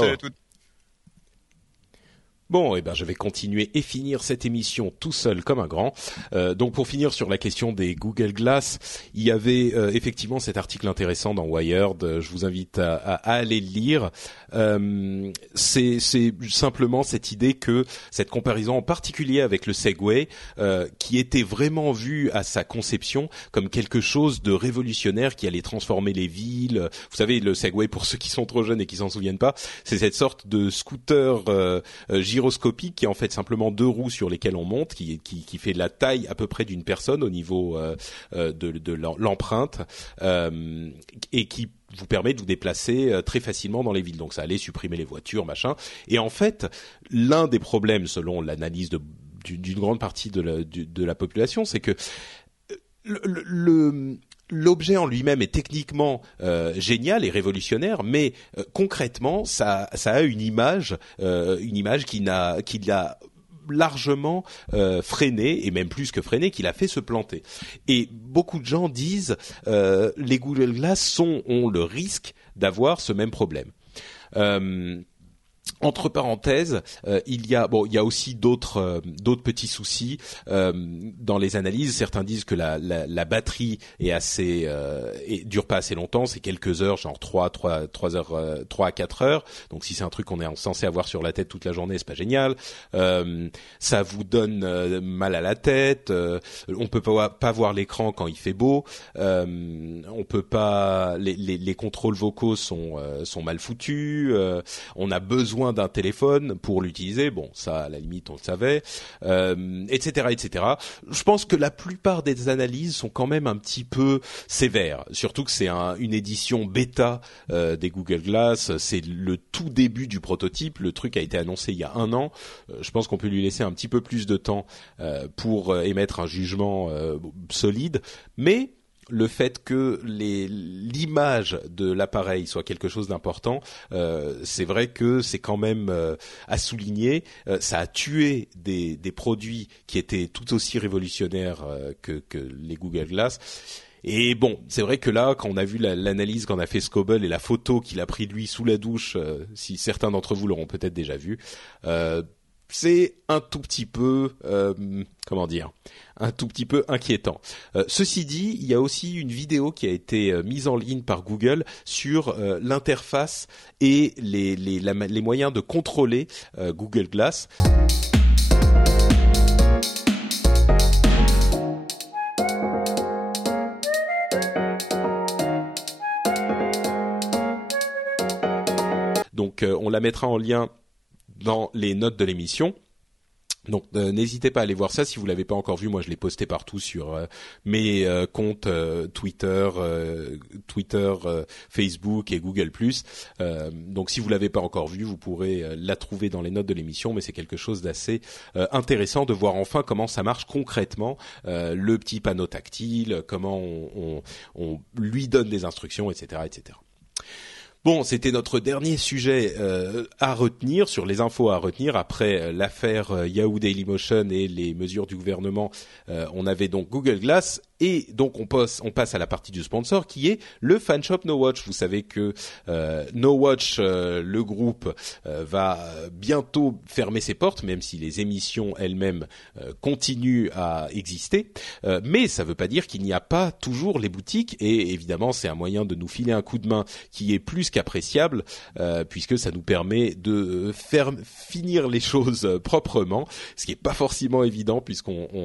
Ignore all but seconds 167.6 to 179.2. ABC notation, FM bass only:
X:1
M:4/4
L:1/16
Q:"Swing 16ths" 1/4=124
K:Ebm
V:1 name="FM bass" clef=bass
E,,, z6 A,,,2 A,,, A,,,2 A,,,4 | B,,, z6 B,,,2 G,,,3 G,,, G,,,3 | z16 | z16 |
z16 | z16 |]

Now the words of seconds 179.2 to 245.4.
Donc on la mettra en lien dans les notes de l'émission. Donc euh, n'hésitez pas à aller voir ça si vous l'avez pas encore vu. Moi, je l'ai posté partout sur euh, mes euh, comptes Twitter, Twitter, Facebook et Google+. donc si vous l'avez pas encore vu, vous pourrez la trouver dans les notes de l'émission. Mais c'est quelque chose d'assez intéressant de voir enfin comment ça marche concrètement, le petit panneau tactile, comment on, on, on lui donne des instructions, etc., etc. Bon, c'était notre dernier sujet euh, à retenir sur les infos à retenir après euh, l'affaire euh, Yahoo Dailymotion et les mesures du gouvernement. on avait donc Google Glass et donc on passe, on passe à la partie du sponsor qui est le fan shop No Watch. Vous savez que euh, No Watch, euh, le groupe, euh, va bientôt fermer ses portes, même si les émissions elles-mêmes continuent à exister. mais ça ne veut pas dire qu'il n'y a pas toujours les boutiques. Et évidemment, c'est un moyen de nous filer un coup de main qui est plus qu'appréciable, puisque ça nous permet de finir les choses proprement, ce qui n'est pas forcément évident puisqu'on